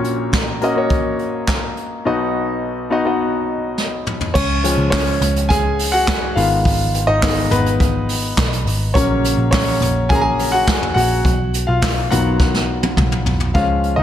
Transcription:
Already playing: grand piano A#1 A#2 A#3 C#4 F#4 C#5
0.04 closed hi-hat
0.33 kick, snare, clap, closed hi-hat
0.61 grand piano A#3 C#4 F#4 D#5, closed hi-hat
0.76 grand piano A#3 C#4 F#4 C#5
0.90 kick, closed hi-hat
1.19 closed hi-hat
1.48 kick, snare, clap, closed hi-hat
1.77 closed hi-hat
2.05 grand piano B1 B2 B3 D#4 F#4 D#5
2.90 grand piano B3 D#4 F#4 D#5
3.05 grand piano B3 D#4 F#4 D#5
3.78 snare
4.07 mid tom
4.21 floor tom
4.34 picked electric bass C#2, grand piano C#4 C#5, kick, crash
4.63 grand piano F3 G#3 C#4, hi-hat pedal, open hi-hat
4.78 picked electric bass C#2
4.90 grand piano C#4 C#5, kick, snare, clap, hi-hat pedal, open hi-hat
5.08 open hi-hat
5.21 picked electric bass C#2, floor tom, hi-hat pedal, open hi-hat
5.36 hi-hat pedal
5.49 grand piano G#4 G#5, kick, hi-hat pedal, open hi-hat
5.79 hi-hat pedal, open hi-hat
5.92 grand piano F#4 F#5
6.08 kick, snare, clap
6.35 picked electric bass G#1, grand piano D#3 G#3 B3 F4 F5, hi-hat pedal, open hi-hat
6.65 picked electric bass G#1, kick, hi-hat pedal, open hi-hat
6.94 hi-hat pedal, open hi-hat
7.07 picked electric bass G#1, grand piano D#4 D#5
7.22 grand piano D#3 G#3 B3, kick, snare, clap, hi-hat pedal, open hi-hat
7.38 open hi-hat
7.51 picked electric bass G#1, grand piano B3 B4, floor tom, hi-hat pedal, open hi-hat
7.66 hi-hat pedal
7.80 kick, hi-hat pedal, open hi-hat
8.09 hi-hat pedal, open hi-hat
8.23 open hi-hat
8.37 picked electric bass B1, kick, snare, clap, hi-hat pedal, open hi-hat
8.52 hi-hat pedal
8.65 picked electric bass G#1, hi-hat pedal, open hi-hat
8.94 picked electric bass A#1, grand piano C#3 F#3 A#3 C#4 C#5, kick, hi-hat pedal, open hi-hat
9.24 hi-hat pedal, open hi-hat
9.37 picked electric bass A#1
9.51 grand piano C#4 C#5, kick, snare, clap, hi-hat pedal, open hi-hat
9.81 picked electric bass A#1, floor tom, hi-hat pedal, open hi-hat
10.09 grand piano C#3 F#3 A#3 G#4 G#5, kick, hi-hat pedal, open hi-hat
10.15 grand piano A#5
10.21 grand piano G#4 G#5
10.39 hi-hat pedal, open hi-hat
10.52 grand piano F#4 F#5
10.67 kick, snare, clap, hi-hat pedal, open hi-hat
10.82 floor tom
10.94 picked electric bass A#1, grand piano F#4 F#5, hi-hat pedal, open hi-hat
11.25 picked electric bass B1, kick, hi-hat pedal, open hi-hat
11.53 hi-hat pedal, open hi-hat
11.67 picked electric bass B1, grand piano F4 F5
11.82 kick, snare, clap, hi-hat pedal, open hi-hat
12.10 picked electric bass B1, grand piano D#3 F#3 B3 F#4 F#5, floor tom, hi-hat pedal, open hi-hat
12.40 kick, snare
12.54 snare
12.83 high tom
12.97 picked electric bass B1, kick, mid tom
13.12 mid tom
13.26 picked electric bass B1, floor tom
13.40 floor tom
13.54 picked electric bass C#2, grand piano F3 G#3 C#4 F4 F5, kick, closed hi-hat
13.83 closed hi-hat
13.96 picked electric bass C#2, grand piano D#4 D#5

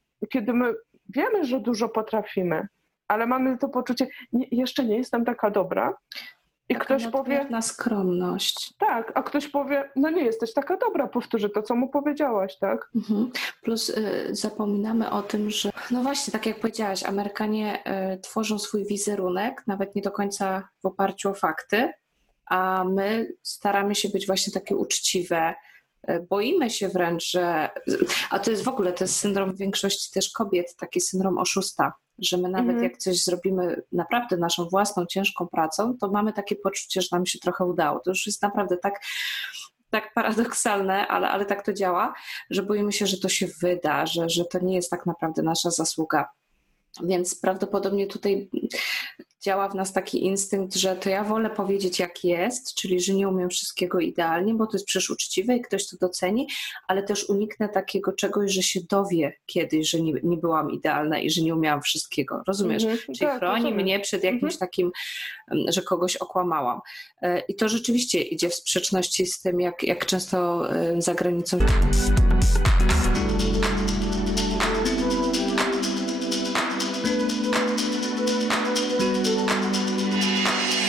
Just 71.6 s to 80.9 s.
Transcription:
Already playing: analog synth bass G1, tine electric piano G3 B3, string machine G3 D4 B4 F#5, soft synth lead A4
71.60 tine electric piano G4
71.68 kick, clap, closed hi-hat
71.82 closed hi-hat, low conga
71.93 open hi-hat
72.06 analog synth bass G1, closed hi-hat
72.17 tine electric piano G3 B3 F#4, kick, closed hi-hat
72.30 cross-stick, high conga
72.42 kick, open hi-hat, high conga
72.55 cross-stick, closed hi-hat
72.66 kick, clap, closed hi-hat
72.79 tine electric piano G3 B3 F#4, closed hi-hat
72.90 analog synth bass D2, clap, open hi-hat, high conga
73.03 analog synth bass D1, tine electric piano G3 B3 F#4, closed hi-hat
73.14 tine electric piano G3 A3 D4 E4 F#4, string machine G3 D4 E4 F#4 A4, soft synth lead A4, impact, shekere
73.29 shekere
73.39 shekere
73.53 soft synth lead A4, shekere
73.64 clap, shekere
73.77 shekere
73.88 shekere
74.01 shekere
74.12 shekere
74.26 soft synth lead A4, shekere
74.37 shekere
74.50 shekere
74.61 soft synth lead A4, clap, shekere
74.74 shekere
74.84 tine electric piano B3 C4 E4, string machine B4, shekere
74.98 soft synth lead B4, shekere
75.10 shekere
75.23 shekere
75.34 soft synth lead G4, shekere
75.48 shekere
75.59 clap, shekere
75.72 shekere
75.83 shekere
75.96 shekere
76.08 shekere
76.21 shekere
76.32 shekere
76.45 shekere
76.56 clap, shekere
76.70 shekere
76.80 shekere
76.94 shekere
77.04 tine electric piano A3 B3 D4, string machine A3 D4 F#4, soft synth lead B4, shekere
77.19 shekere
77.29 shekere
77.43 soft synth lead B4, shekere
77.54 clap, shekere
77.67 shekere
77.78 shekere
77.92 shekere
78.03 shekere
78.16 soft synth lead B4, shekere
78.27 shekere
78.40 shekere
78.51 soft synth lead B4, clap, shekere
78.65 shekere
78.76 shekere
78.89 soft synth lead B4, shekere
78.99 tine electric piano G3 B3 F#4, string machine G3 D4 B4, shekere
79.14 shekere
79.24 soft synth lead A4, shekere
79.38 shekere
79.49 clap, shekere
79.62 shekere
79.74 shekere
79.87 shekere
79.98 reverse cymbal, shekere
80.11 shekere
80.22 shekere
80.35 shekere
80.46 clap, shekere
80.60 shekere
80.71 shekere
80.84 shekere

